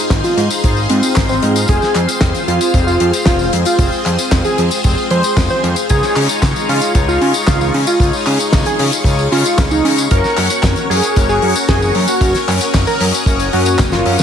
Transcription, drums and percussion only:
0.10 kick loud
0.10 snare loud
0.10 clap loud
0.10 closed hi-hat medium
0.10 tambourine soft
0.24 closed hi-hat medium
0.24 tambourine soft
0.38 closed hi-hat medium
0.50 closed hi-hat medium
0.50 tambourine medium
0.64 kick loud
0.64 closed hi-hat medium
0.64 tambourine soft
0.77 tambourine soft
0.90 closed hi-hat medium
1.03 closed hi-hat medium
1.03 tambourine medium
1.16 kick loud
1.16 snare loud
1.16 clap medium
1.16 closed hi-hat medium
1.16 tambourine medium
1.29 tambourine soft
1.42 closed hi-hat medium
1.56 closed hi-hat medium
1.56 tambourine medium
1.68 kick loud
1.68 closed hi-hat medium
1.68 tambourine soft
1.82 snare soft
1.82 tambourine soft
1.95 clap medium
1.95 closed hi-hat medium
2.09 closed hi-hat medium
2.09 tambourine medium
2.21 kick loud
2.21 snare loud
2.21 clap medium
2.21 closed hi-hat medium
2.34 closed hi-hat medium
2.34 tambourine soft
2.48 closed hi-hat medium
2.61 closed hi-hat medium
2.61 tambourine medium
2.74 kick loud
2.74 closed hi-hat medium
2.74 tambourine soft
2.88 tambourine soft
3.00 closed hi-hat medium
3.13 closed hi-hat medium
3.13 tambourine soft
3.26 kick loud
3.26 snare loud
3.26 clap medium
3.26 closed hi-hat medium
3.26 tambourine soft
3.39 tambourine soft
3.53 closed hi-hat medium
3.65 closed hi-hat medium
3.65 tambourine medium
3.79 kick loud
3.79 closed hi-hat medium
3.79 tambourine soft
3.92 tambourine soft
4.06 clap medium
4.06 closed hi-hat medium
4.19 closed hi-hat medium
4.19 tambourine medium
4.31 kick loud
4.31 snare loud
4.31 clap medium
4.31 closed hi-hat medium
4.31 tambourine soft
4.45 closed hi-hat soft
4.45 tambourine soft
4.58 closed hi-hat medium
4.71 closed hi-hat medium
4.71 tambourine medium
4.84 kick loud
4.84 closed hi-hat medium
4.84 tambourine soft
4.98 tambourine soft
5.11 closed hi-hat medium
5.23 closed hi-hat medium
5.23 tambourine medium
5.37 kick loud
5.37 snare loud
5.37 clap medium
5.37 closed hi-hat medium
5.37 tambourine medium
5.50 tambourine soft
5.64 closed hi-hat medium
5.76 closed hi-hat medium
5.76 tambourine medium
5.89 kick loud
5.89 closed hi-hat medium
5.89 tambourine medium
6.02 snare soft
6.02 tambourine soft
6.16 clap medium
6.16 open hi-hat loud
6.29 closed hi-hat medium
6.29 tambourine medium
6.42 kick loud
6.42 snare loud
6.42 clap medium
6.42 closed hi-hat medium
6.42 tambourine soft
6.56 closed hi-hat soft
6.56 tambourine soft
6.69 open hi-hat loud
6.82 closed hi-hat medium
6.82 tambourine medium
6.95 kick loud
6.95 closed hi-hat medium
6.95 tambourine medium
7.09 tambourine soft
7.21 open hi-hat loud
7.34 closed hi-hat medium
7.34 tambourine medium
7.47 kick loud
7.47 snare loud
7.47 clap medium
7.47 closed hi-hat medium
7.47 tambourine medium
7.61 tambourine soft
7.74 open hi-hat loud
7.87 closed hi-hat medium
7.87 tambourine medium
8.00 kick loud
8.00 closed hi-hat medium
8.00 tambourine medium
8.13 tambourine soft
8.26 clap medium
8.26 open hi-hat loud
8.39 closed hi-hat medium
8.39 tambourine medium
8.53 kick loud
8.53 snare loud
8.53 clap medium
8.53 closed hi-hat medium
8.53 tambourine medium
8.65 closed hi-hat medium
8.65 tambourine soft
8.79 open hi-hat loud
8.92 closed hi-hat medium
8.92 tambourine medium
9.04 kick loud
9.04 closed hi-hat medium
9.04 tambourine medium
9.19 tambourine soft
9.32 open hi-hat loud
9.45 closed hi-hat medium
9.45 tambourine medium
9.58 kick loud
9.58 snare loud
9.58 clap medium
9.58 closed hi-hat medium
9.58 tambourine medium
9.71 tambourine soft
9.85 open hi-hat loud
9.98 closed hi-hat medium
9.98 tambourine medium
10.11 kick loud
10.11 closed hi-hat loud
10.11 tambourine soft
10.24 snare soft
10.24 tambourine soft
10.37 clap medium
10.37 open hi-hat loud
10.50 closed hi-hat medium
10.50 tambourine medium
10.63 kick loud
10.63 snare loud
10.63 clap medium
10.63 closed hi-hat medium
10.63 tambourine medium
10.76 closed hi-hat medium
10.76 tambourine soft
10.91 open hi-hat loud
11.03 closed hi-hat medium
11.03 tambourine medium
11.16 kick loud
11.16 closed hi-hat medium
11.16 tambourine soft
11.29 tambourine soft
11.42 open hi-hat loud
11.56 closed hi-hat medium
11.56 tambourine medium
11.69 kick loud
11.69 snare loud
11.69 clap medium
11.69 closed hi-hat medium
11.69 tambourine soft
11.82 tambourine soft
11.95 open hi-hat loud
12.08 closed hi-hat medium
12.08 tambourine medium
12.21 kick loud
12.21 closed hi-hat loud
12.21 tambourine medium
12.35 snare soft
12.35 closed hi-hat medium
12.35 tambourine soft
12.48 clap medium
12.48 open hi-hat loud
12.61 closed hi-hat medium
12.61 tambourine medium
12.74 kick loud
12.74 snare loud
12.74 clap medium
12.74 closed hi-hat medium
12.74 tambourine soft
12.87 closed hi-hat medium
12.87 tambourine soft
13.00 open hi-hat loud
13.14 closed hi-hat medium
13.14 tambourine medium
13.26 kick loud
13.26 closed hi-hat medium
13.26 tambourine soft
13.39 closed hi-hat medium
13.39 tambourine soft
13.53 open hi-hat loud
13.66 closed hi-hat medium
13.66 tambourine medium
13.79 kick loud
13.79 snare loud
13.79 clap loud
13.79 closed hi-hat loud
13.79 tambourine medium
13.92 snare medium
13.92 closed hi-hat medium
13.92 tambourine soft
14.06 open hi-hat loud
14.19 closed hi-hat medium
14.19 tambourine medium

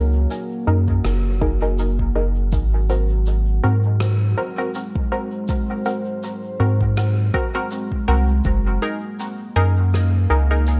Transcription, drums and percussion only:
0.31 shaker medium
0.88 kick medium
1.05 cross-stick medium
1.05 shaker medium
1.41 kick loud
1.79 shaker medium
1.99 kick medium
2.52 kick loud
2.52 shaker medium
2.90 shaker soft
3.26 shaker medium
4.00 cross-stick loud
4.00 shaker medium
4.75 shaker medium
4.95 kick loud
5.48 kick loud
5.48 shaker medium
5.86 shaker soft
6.23 shaker medium
6.81 kick medium
6.97 cross-stick medium
6.97 shaker medium
7.34 kick loud
7.71 shaker medium
7.92 kick medium
8.44 kick loud
8.44 shaker medium
8.82 shaker soft
9.20 shaker medium
9.94 cross-stick medium
9.94 shaker medium
10.67 shaker medium

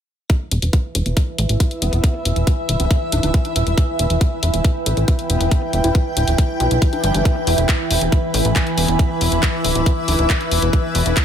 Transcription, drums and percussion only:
0.30 kick loud
0.30 closed hi-hat medium
0.51 closed hi-hat medium
0.62 closed hi-hat medium
0.73 kick loud
0.73 closed hi-hat medium
0.95 closed hi-hat medium
1.06 closed hi-hat medium
1.17 kick loud
1.17 closed hi-hat medium
1.38 closed hi-hat medium
1.49 closed hi-hat medium
1.60 kick loud
1.60 closed hi-hat medium
1.71 closed hi-hat soft
1.82 closed hi-hat medium
1.93 closed hi-hat medium
2.04 kick loud
2.04 closed hi-hat medium
2.25 closed hi-hat medium
2.36 closed hi-hat medium
2.47 kick loud
2.47 closed hi-hat medium
2.69 closed hi-hat medium
2.80 closed hi-hat medium
2.91 kick loud
2.91 closed hi-hat medium
3.12 closed hi-hat medium
3.23 closed hi-hat medium
3.34 kick loud
3.34 closed hi-hat medium
3.45 closed hi-hat soft
3.56 closed hi-hat medium
3.67 closed hi-hat medium
3.78 kick loud
3.78 closed hi-hat medium
3.99 closed hi-hat medium
4.10 closed hi-hat medium
4.21 kick loud
4.21 closed hi-hat medium
4.43 closed hi-hat medium
4.54 closed hi-hat medium
4.64 kick loud
4.64 closed hi-hat medium
4.86 closed hi-hat medium
4.97 closed hi-hat soft
5.08 kick loud
5.08 closed hi-hat medium
5.19 closed hi-hat soft
5.30 closed hi-hat medium
5.41 closed hi-hat medium
5.51 kick loud
5.51 closed hi-hat medium
5.73 closed hi-hat medium
5.84 closed hi-hat soft
5.95 kick loud
5.95 closed hi-hat medium
6.17 closed hi-hat medium
6.28 closed hi-hat medium
6.38 kick loud
6.38 closed hi-hat medium
6.60 closed hi-hat medium
6.71 closed hi-hat soft
6.82 kick loud
6.82 closed hi-hat medium
6.93 closed hi-hat soft
7.04 closed hi-hat medium
7.14 closed hi-hat soft
7.25 kick loud
7.25 closed hi-hat medium
7.47 open hi-hat loud
7.58 closed hi-hat soft
7.69 kick loud
7.69 clap loud
7.69 closed hi-hat medium
7.91 open hi-hat loud
8.01 closed hi-hat soft
8.12 kick loud
8.12 closed hi-hat medium
8.34 open hi-hat loud
8.45 closed hi-hat soft
8.56 kick loud
8.56 clap loud
8.56 closed hi-hat medium
8.67 closed hi-hat soft
8.78 open hi-hat loud
8.88 closed hi-hat soft
8.99 kick loud
8.99 closed hi-hat medium
9.21 open hi-hat loud
9.32 closed hi-hat soft
9.43 kick loud
9.43 clap loud
9.43 closed hi-hat medium
9.65 open hi-hat loud
9.75 closed hi-hat medium
9.86 kick loud
9.86 closed hi-hat medium
10.08 open hi-hat loud
10.19 closed hi-hat soft
10.30 kick loud
10.30 clap loud
10.30 closed hi-hat medium
10.41 closed hi-hat soft
10.51 open hi-hat loud
10.62 closed hi-hat soft
10.73 kick loud
10.73 closed hi-hat medium
10.95 open hi-hat loud
11.06 closed hi-hat medium
11.17 kick loud
11.17 clap loud
11.17 closed hi-hat medium

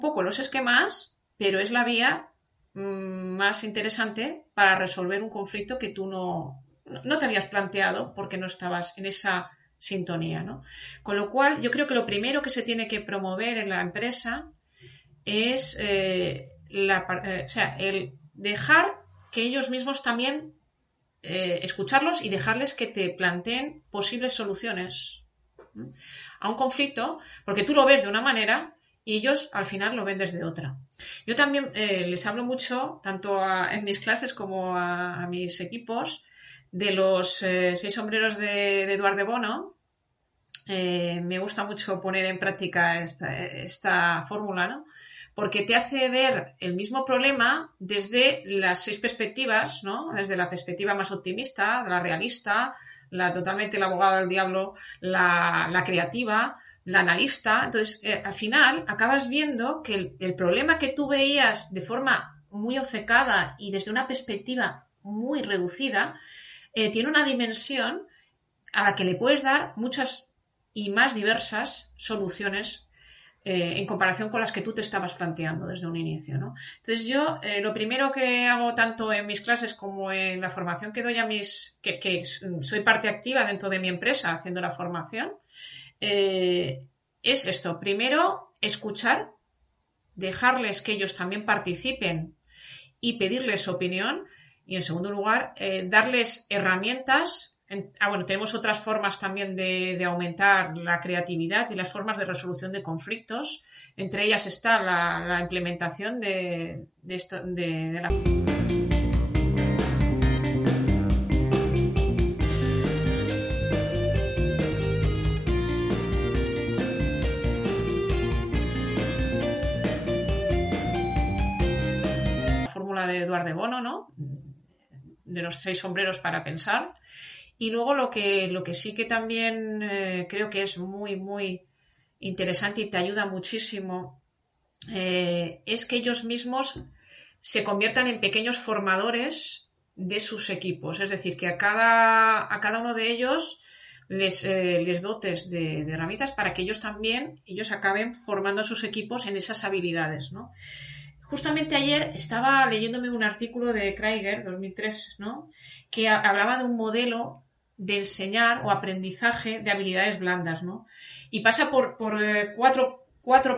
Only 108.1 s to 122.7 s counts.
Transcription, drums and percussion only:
108.26 kick medium
108.26 closed hi-hat medium
108.47 snare loud
108.47 closed hi-hat medium
108.69 closed hi-hat medium
108.91 kick loud
108.91 closed hi-hat medium
109.13 kick medium
109.13 closed hi-hat medium
109.35 kick loud
109.35 closed hi-hat medium
109.57 snare soft
109.57 closed hi-hat medium
109.79 snare loud
109.79 closed hi-hat medium
110.01 kick medium
110.01 closed hi-hat medium
110.22 kick loud
110.22 closed hi-hat medium
110.44 closed hi-hat medium
110.67 snare loud
110.67 closed hi-hat medium
110.88 kick medium
110.88 snare soft
110.88 closed hi-hat medium
111.10 kick loud
111.10 closed hi-hat medium
111.32 kick medium
111.32 closed hi-hat medium
111.53 snare loud
111.53 closed hi-hat medium
111.76 closed hi-hat medium
111.97 kick loud
111.97 closed hi-hat medium
112.19 kick medium
112.19 closed hi-hat medium
112.40 kick medium
112.40 crash medium
112.62 snare soft
112.62 closed hi-hat medium
112.84 snare medium
112.84 closed hi-hat medium
113.06 kick medium
113.06 closed hi-hat medium
113.28 closed hi-hat medium
113.50 kick medium
113.50 closed hi-hat medium
113.72 snare medium
113.72 closed hi-hat medium
113.94 closed hi-hat medium
114.15 kick medium
114.15 closed hi-hat medium
114.37 kick medium
114.37 closed hi-hat medium
114.59 snare medium
114.59 closed hi-hat medium
114.82 closed hi-hat medium
115.03 kick medium
115.03 closed hi-hat medium
115.25 kick medium
115.25 closed hi-hat medium
115.47 kick medium
115.47 closed hi-hat medium
115.68 closed hi-hat soft
115.90 snare medium
115.90 closed hi-hat medium
116.12 kick medium
116.12 closed hi-hat medium
116.34 kick medium
116.34 closed hi-hat medium
116.56 closed hi-hat medium
116.78 snare medium
116.78 closed hi-hat medium
117.00 kick medium
117.00 closed hi-hat medium
117.22 kick medium
117.22 snare soft
117.22 closed hi-hat medium
117.44 kick medium
117.44 snare soft
117.44 closed hi-hat medium
117.65 snare loud
117.65 closed hi-hat medium
117.88 closed hi-hat medium
118.09 kick medium
118.09 snare soft
118.09 closed hi-hat medium
118.32 kick medium
118.32 closed hi-hat medium
118.54 kick medium
118.54 closed hi-hat medium
118.75 closed hi-hat soft
118.97 snare loud
118.97 closed hi-hat medium
119.18 kick medium
119.18 snare soft
119.18 closed hi-hat medium
119.41 closed hi-hat medium
119.63 kick medium
119.63 closed hi-hat medium
119.84 snare loud
119.84 closed hi-hat medium
120.07 closed hi-hat medium
120.28 kick medium
120.28 snare soft
120.28 closed hi-hat medium
120.50 kick medium
120.50 closed hi-hat medium
120.72 snare loud
120.72 closed hi-hat medium
120.94 closed hi-hat medium
121.16 kick loud
121.16 closed hi-hat medium
121.38 kick medium
121.38 closed hi-hat medium
121.60 kick medium
121.60 closed hi-hat medium
121.82 closed hi-hat soft
122.04 snare medium
122.04 closed hi-hat medium
122.26 kick medium
122.26 closed hi-hat medium
122.48 kick medium
122.48 closed hi-hat medium

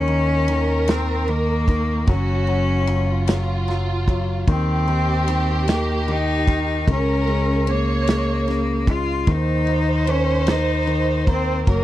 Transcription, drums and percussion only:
0.08 ride soft
0.48 ride medium
0.88 snare loud
0.88 ride medium
1.28 ride soft
1.68 kick medium
1.68 ride medium
2.07 kick loud
2.07 ride medium
2.47 ride soft
2.87 ride medium
3.27 snare loud
3.27 ride medium
3.68 snare soft
3.68 ride soft
4.08 kick medium
4.08 ride medium
4.47 kick loud
4.47 ride medium
4.88 ride soft
5.28 ride medium
5.68 snare loud
5.68 ride medium
6.08 ride soft
6.48 kick medium
6.48 ride medium
6.88 kick loud
6.88 ride medium
7.27 ride soft
7.67 ride medium
8.07 snare loud
8.07 ride medium
8.48 snare soft
8.48 ride soft
8.87 kick medium
8.87 ride medium
9.27 kick loud
9.27 ride medium
9.67 ride soft
10.07 ride medium
10.47 snare loud
10.47 ride medium
10.87 ride soft
11.27 kick medium
11.27 ride medium
11.67 kick loud
11.67 ride medium

